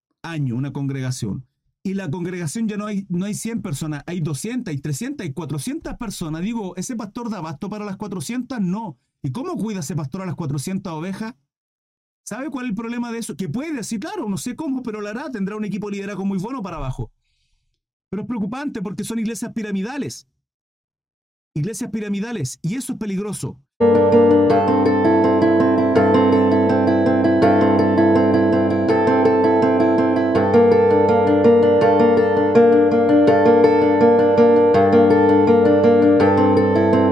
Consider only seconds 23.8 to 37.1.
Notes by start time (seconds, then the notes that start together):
Already playing: G2 A#3 D4 A4
23.95 D4
24.12 A#3
24.31 D4
24.50 G2 A4
24.68 C4
24.86 A4
25.05 E4
25.24 C4
25.42 E4
25.60 C4
25.78 E4
25.95 G2 A4
26.14 C4
26.32 A4
26.51 E4
26.69 C4
26.87 E4
27.06 C4
27.24 E4
27.42 G2 A4
27.61 C4
27.79 A4
27.97 E4
28.15 C4
28.34 E4
28.52 C4
28.70 E4
28.88 G2 A4
29.07 C4
29.25 A4
29.44 E4
29.62 C4
29.80 E4
29.98 C4
30.16 E4
30.35 G2 A4
30.54 A#3
30.71 A4
30.90 D4
31.09 A#3
31.27 D4
31.44 A#3
31.63 D4
31.81 G2 A4
31.99 A#3
32.17 A4
32.36 D4
32.55 A#3
32.72 D4
32.91 A#3
33.09 D4
33.27 G2 A4
33.45 A#3
33.64 A4
33.81 D4
34.01 A#3
34.19 D4
34.38 A#3
34.56 D4
34.74 G2 A4
34.92 A#3
35.10 A4
35.29 D4
35.47 A#3
35.65 D4
35.84 A#3
36.02 D4
36.20 G2 A4
36.37 C4
36.57 A4
36.75 E4
36.93 C4